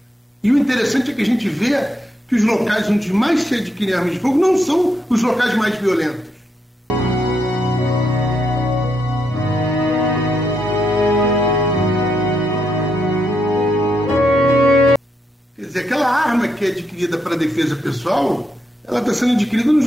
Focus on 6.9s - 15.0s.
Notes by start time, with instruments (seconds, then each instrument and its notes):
Already playing: double bass section B1, felt piano F#2 B3 F#4 C#5, harp B3 F#4 B4 C#5 D#5 F#5 D#6, viola section C#4, clarinet E4, violin section F#5 B5
6.98 felt piano B1, harp B2, cello section F#3, clarinet D#4, french horn section F#4, flute F#5
7.25 felt piano B3
7.38 harp B3
7.52 felt piano F#2
7.77 cello section D#3, clarinet B3, french horn section D#4, felt piano F#4, harp C#5, flute D#5
8.04 felt piano C#5
8.30 felt piano F#4
8.56 felt piano C#5, harp C#5
8.82 felt piano B3
8.95 harp F#4
9.08 felt piano F#2
9.33 double bass section G#1, felt piano G#2, harp G#2, cello section D#3, clarinet B3, french horn section D#4, viola section D#5, flute D#5, violin section F#5 B5
9.60 felt piano D#3
9.74 harp B2
9.87 felt piano B3
10.15 felt piano F#4, harp G#4
10.42 felt piano G#4
10.55 cello section G#3, clarinet E4, french horn section G#4, flute G#5
10.69 felt piano F#4
10.96 felt piano G#4, harp G#4
11.22 felt piano B3
11.35 harp F#4
11.47 felt piano D#3
11.73 felt piano G#2, harp G#2, cello section F#3, clarinet D#4, french horn section F#4, flute F#5
11.99 felt piano B3
12.13 harp G#3
12.25 felt piano D#3
12.49 cello section D#3, clarinet B3, french horn section D#4, felt piano F#4, harp G#4, flute D#5
12.77 felt piano G#4
12.87 cello section F#3, clarinet D#4, french horn section F#4, flute F#5
13.02 felt piano F#4
13.26 cello section G#3, clarinet D#4, french horn section G#4, harp G#4, felt piano G#4, flute G#5
13.55 felt piano B3
13.68 harp F#4
13.82 felt piano D#3
14.07 double bass section E1, harp E2, felt piano E2, cello section C#4, viola section D#4, clarinet A#4, french horn section C#5, violin section G#5 B5, flute C#6
14.35 felt piano B2
14.48 double bass section E1, viola section D#4, violin section G#5 B5
14.62 felt piano B3
14.86 double bass section E1, viola section D#4, felt piano D#4, harp G#4, violin section G#5 B5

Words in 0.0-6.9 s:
E o interessante é que a gente vê que os locais onde mais se adquire armas de fogo não são os locais mais violentos.